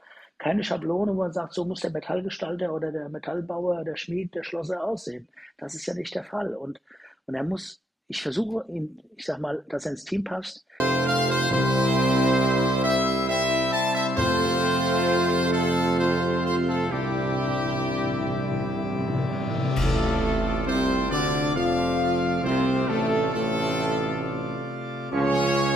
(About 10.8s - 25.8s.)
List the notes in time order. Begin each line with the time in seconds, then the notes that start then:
Already playing: F1 C3 F3 A3 C4 F4 C5
11.07 F5
11.30 C5
11.50 C2 C3 G3 C4 E4 C5
12.84 E5
13.28 C3 G3 C4 E4 E5
13.72 A5
13.95 E5
14.16 F2 C3 A3 C4 F4 C5
15.53 A4
15.97 C3 A3 C4 F4 C5
16.45 C5
16.69 A4
16.91 C2 C3 G3 D4 E4 G4 D5
17.00 C3
17.09 C3
17.16 C3
17.24 C3
17.32 C3
17.40 C3
17.48 C3
17.64 C3
17.72 C3
17.80 C3
17.96 C3
18.04 C3
18.12 C3
18.19 C3
18.27 C3
18.35 C3
18.43 C3
18.51 C3
18.59 C3
18.67 C3
18.75 C3
18.82 C3
18.90 C3
18.99 C3
19.06 C3
19.15 C3
19.23 C3
19.31 C3
19.40 C3
19.47 C3
19.55 C3
19.63 C3
19.76 A1 A2 C3 A3 F4 A4 D5, concert bass drum, crash
20.67 C2 C3 C4 C5
21.11 D2 D3 D4 D5
21.56 F2 F3 F4 F5
22.44 C2 C3 C4 C5
22.89 A1 A2 A3 A4
23.34 A1 A2 A3 A4
25.12 C#2 C#3 F3 G#3 C#4 F4 C#5